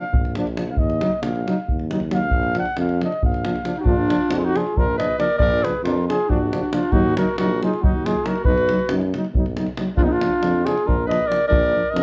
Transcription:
Already playing: F5
0.13 A#1, davul low
0.25 davul high
0.35 F3 D4, davul high
0.47 davul high
0.57 F3 D4, davul high
0.70 F5
0.76 D#2 D#5, davul low
0.90 davul high
1.01 F#3 D#4, davul high
1.22 A#1 F5, davul high
1.36 davul high
1.46 F#3 D#4, davul high
1.68 D#2, davul low
1.79 davul high
1.91 F#3 D#4, davul high
2.00 davul high
2.10 F#3 D#4 F5, davul high
2.31 A#1, davul low
2.43 davul high
2.55 F3 D4 F#5, davul high
2.65 davul high
2.77 F2 F5, davul high
2.89 davul high
3.01 F3 D4 D#5, davul high
3.12 davul high
3.22 A#1 F5, davul low
3.34 davul high
3.45 F3 D4, davul high
3.56 davul high
3.65 F3 D4, davul high
3.76 D#4, davul high
3.80 D4 F#4
3.84 A#1 F3 D4 F4, davul low
4.09 F3 D4, davul high
4.30 F2 F3 D4 F#4, davul high
4.38 F4 G#4
4.44 D#4 F#4
4.54 F3 D4 F4 G#4, davul high
4.67 davul high
4.76 A#1 F3 D4 F4 A#4, davul low
4.97 F3 D4 B4 D#5, davul high
5.19 F3 D4 A#4 D5, davul high
5.30 davul high
5.38 A#1 F3 D4 A#4 D5, davul low
5.63 F3 D4 G#4 B4, davul high
5.84 F2 F3 D4 F4 A#4, davul high
6.07 F3 D4 F4 G#4, davul high
6.20 davul high
6.28 A#1 F3 D4 F#4, davul low
6.52 F3 D4, davul high
6.73 F3 D4 F4, davul high
6.83 davul high
6.92 D#2 F#3 D#4 F#4, davul low
7.16 F#3 D#4 F#4 A#4, davul high
7.38 A#1 F#3 D#4 F#4 A#4, davul high
7.62 F#3 D#4 F4 G#4, davul high
7.74 davul high
7.81 D#2 F#3 D#4 F#4, davul low
8.05 F#3 D#4 F4 G#4, davul high
8.25 F#3 D#4 F#4 A#4, davul high
8.36 davul high
8.45 B1 F#3 D#4 F#4 B4, davul low
8.58 davul high
8.69 F#3 D#4, davul high
8.79 davul high
8.89 F#2 F#3 D#4, davul high
9.01 davul high
9.14 F#3 D#4, davul high
9.24 davul high
9.33 B1 F#3 D#4, davul low
9.46 davul high
9.57 F#3 D#4, davul high
9.66 davul high
9.77 F#3 D#4, davul high
9.95 A#1 F3 D4 F4, davul low
10.04 B3 D#4
10.10 D4 F4
10.21 F3 D4, davul high
10.41 F2 F3 D4, davul high
10.63 F3 D4 F4 G#4, davul high
10.78 davul high
10.84 A#1 F3 D4 F4 A#4
10.88 davul low
11.07 F3 D4 B4 D#5
11.11 davul high
11.26 F3 D4 A#4 D5
11.32 davul high
11.42 davul high
11.48 A#1 F3 D4 A#4 D5
11.52 davul low
11.73 F3 D4
11.90 F2 D4 A#4 D#5
11.94 F3, davul high

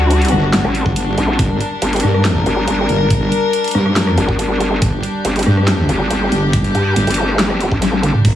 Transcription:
Already playing: D2 G3 D4 F#4
0.11 closed hi-hat
0.22 closed hi-hat
0.25 closed hi-hat
0.28 G1, cross-stick, closed hi-hat
0.43 cross-stick
0.53 G1, snare, clap, closed hi-hat
0.64 A1, cross-stick
0.75 closed hi-hat
0.86 G1, kick
0.96 closed hi-hat
1.18 A#1, closed hi-hat
1.39 G1 A#4, kick, closed hi-hat
1.61 closed hi-hat
1.82 G1, closed hi-hat
1.93 closed hi-hat
1.96 closed hi-hat
2.00 G2, cross-stick, closed hi-hat
2.14 cross-stick
2.25 snare, clap, closed hi-hat
2.46 G1, closed hi-hat
2.68 G1, closed hi-hat
2.89 G1, closed hi-hat
3.10 kick, closed hi-hat
3.32 closed hi-hat
3.53 closed hi-hat
3.64 closed hi-hat
3.68 closed hi-hat
3.71 G2, cross-stick, closed hi-hat
3.86 cross-stick
3.96 snare, clap, closed hi-hat
4.07 cross-stick
4.18 G1, closed hi-hat
4.29 kick
4.39 G1, closed hi-hat
4.60 closed hi-hat
4.82 G1 G4, kick, closed hi-hat
5.03 closed hi-hat
5.25 G1, closed hi-hat
5.36 closed hi-hat
5.39 closed hi-hat
5.43 G2, cross-stick, closed hi-hat
5.57 cross-stick
5.68 snare, clap, closed hi-hat
5.89 G1, closed hi-hat
6.10 G1, closed hi-hat
6.32 G1, closed hi-hat
6.53 kick, closed hi-hat
6.64 closed hi-hat
6.75 G2, closed hi-hat
6.96 G1, closed hi-hat
7.07 G1, closed hi-hat
7.11 closed hi-hat
7.14 cross-stick, closed hi-hat
7.29 cross-stick
7.39 snare, clap, closed hi-hat
7.50 F#1, cross-stick
7.61 closed hi-hat
7.72 A1, kick
7.82 snare, closed hi-hat, high tom
7.93 high tom
8.03 closed hi-hat, mid tom
8.14 mid tom
8.25 G1 A#4, kick, closed hi-hat, crash

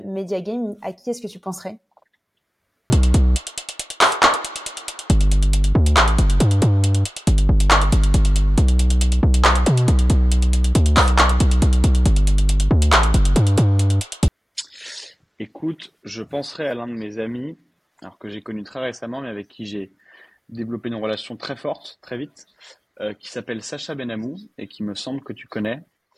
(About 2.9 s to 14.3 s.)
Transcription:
2.92 B1, closed hi-hat
3.03 closed hi-hat
3.14 B1, closed hi-hat
3.36 closed hi-hat
3.47 closed hi-hat
3.58 closed hi-hat
3.69 closed hi-hat
3.79 closed hi-hat
3.90 closed hi-hat
4.01 clap, open hi-hat
4.12 closed hi-hat
4.23 clap, closed hi-hat
4.34 closed hi-hat
4.45 closed hi-hat
4.56 closed hi-hat
4.66 closed hi-hat
4.77 closed hi-hat
4.88 closed hi-hat
4.99 closed hi-hat
5.10 G1, closed hi-hat
5.21 closed hi-hat
5.32 closed hi-hat
5.43 closed hi-hat
5.53 closed hi-hat
5.64 closed hi-hat
5.75 D2
5.86 closed hi-hat
5.97 A1, clap, closed hi-hat
6.08 closed hi-hat
6.18 F#1, closed hi-hat
6.30 closed hi-hat
6.40 G2, closed hi-hat
6.51 closed hi-hat
6.62 G2, closed hi-hat
6.84 closed hi-hat
6.95 closed hi-hat
7.05 closed hi-hat
7.16 closed hi-hat
7.27 G1, closed hi-hat
7.38 closed hi-hat
7.49 G1
7.60 closed hi-hat
7.71 clap, closed hi-hat
7.82 closed hi-hat
7.92 G1, closed hi-hat
8.04 closed hi-hat
8.14 G1, closed hi-hat
8.25 closed hi-hat
8.36 closed hi-hat
8.58 B1, closed hi-hat
8.68 closed hi-hat
8.79 closed hi-hat
8.90 closed hi-hat
9.01 closed hi-hat
9.12 closed hi-hat
9.23 B1
9.34 closed hi-hat
9.45 clap, closed hi-hat
9.55 closed hi-hat
9.66 B2, closed hi-hat
9.77 closed hi-hat
9.88 B1, closed hi-hat
9.99 closed hi-hat
10.10 B1, closed hi-hat
10.32 closed hi-hat
10.42 closed hi-hat
10.53 closed hi-hat
10.64 closed hi-hat
10.75 D2, closed hi-hat
10.86 closed hi-hat
10.96 B1, clap, open hi-hat
11.08 closed hi-hat
11.19 clap, closed hi-hat
11.29 closed hi-hat
11.40 B1, closed hi-hat
11.51 closed hi-hat
11.62 B1, closed hi-hat
11.73 closed hi-hat
11.84 B1, closed hi-hat
11.95 closed hi-hat
12.06 G1, closed hi-hat
12.16 closed hi-hat
12.27 closed hi-hat
12.38 closed hi-hat
12.49 closed hi-hat
12.60 closed hi-hat
12.71 D2
12.82 closed hi-hat
12.92 A1, clap, closed hi-hat
13.03 closed hi-hat
13.14 F#1, closed hi-hat
13.25 closed hi-hat
13.36 G2, closed hi-hat
13.47 closed hi-hat
13.58 G2, closed hi-hat
13.79 closed hi-hat
13.90 closed hi-hat
14.01 closed hi-hat
14.12 closed hi-hat
14.23 G1, closed hi-hat

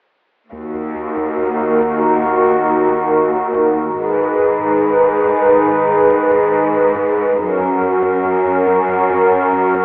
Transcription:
0.52 D#2 D#3 D#4 F#4 A#4
0.74 D#2
0.95 D#2
1.17 D#2
1.38 D#2
1.60 D#2
1.81 D#2
2.02 D#2
2.23 D#2
2.45 D#2
2.67 D#2
2.88 D#2
3.10 D#2
3.32 D#2
3.53 D#2
3.74 D#2
3.95 G#2 D#3 D#4 G#4 B4
4.16 G#2
4.38 G#2
4.59 G#2
4.80 G#2
5.03 G#2
5.24 G#2
5.45 G#2
5.66 G#2
5.88 G#2
6.09 G#2
6.31 G#2
6.53 G#2
6.73 G#2
6.95 G#2
7.16 G#2
7.37 F#2 F#3 C#4 F#4 A#4
7.60 F#2
7.81 F#2
8.02 F#2
8.25 F#2
8.45 F#2
8.67 F#2
8.89 F#2
9.10 F#2
9.31 F#2
9.52 F#2
9.74 F#2

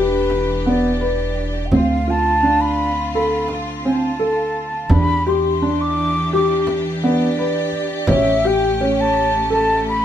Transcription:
Already playing: E1 E3 D4 G4
0.00 B4
0.30 frame drum
0.66 B3 D5
1.01 B4
1.66 G5
1.72 D2 D3 C4 F4 F5, frame drum
2.08 F4 A5
2.43 D4
2.61 B5
3.14 A4 B5, frame drum
3.48 frame drum
3.85 C4 A5
4.19 A4
4.89 E2 E3 D4 G4 B5, frame drum
5.27 G4 C6
5.62 D4
5.81 D6
6.31 G4 D6, frame drum
6.67 frame drum
7.03 B3 D5
7.39 B4
7.72 frame drum
8.07 A1 A3 C#4 E5, frame drum
8.45 G4 G5
8.81 C#4
9.01 A5
9.49 A4 A5, frame drum
9.88 B5

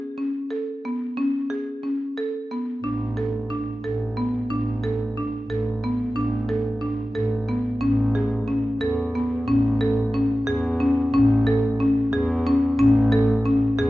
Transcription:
0.18 C#4
0.51 A4
0.85 B3
1.17 C#4
1.50 G#4
1.83 C#4
2.18 A4
2.51 B3
2.83 A1 D4
3.17 A4
3.50 D4
3.82 A1 A4
4.17 B3
4.48 A1 D4
4.84 A4
5.17 D4
5.48 A1 A4
5.84 B3
6.15 A1 D4
6.49 A4
6.81 D4
7.13 A1 A4
7.49 B3
7.81 A1 C#4
8.15 G#4
8.48 C#4
8.80 E2 A4
9.15 B3
9.46 A1 C#4
9.81 A4
10.14 C#4
10.46 E2 G#4
10.80 C#4
11.13 A1 C#4
11.47 A4
11.80 C#4
12.12 E2 G#4
12.47 C#4
12.78 A1 C#4
13.12 A4
13.46 C#4
13.78 E2 G#4

